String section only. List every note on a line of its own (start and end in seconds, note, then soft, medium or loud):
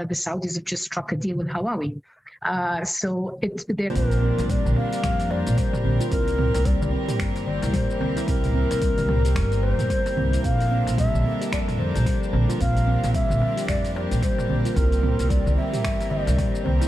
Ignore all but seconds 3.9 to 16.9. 3.90 6.08 F3 medium
3.90 6.08 A#3 medium
3.90 6.08 D4 medium
3.90 14.73 A#4 medium
3.96 10.40 G4 medium
6.12 10.40 E3 medium
6.12 16.87 A#3 medium
6.12 10.40 C4 medium
10.44 14.72 F3 medium
10.44 14.72 D4 medium
10.44 12.58 A4 medium
12.61 16.87 G4 medium
14.76 16.87 E3 medium
14.76 16.87 C4 medium
14.76 16.87 A#4 medium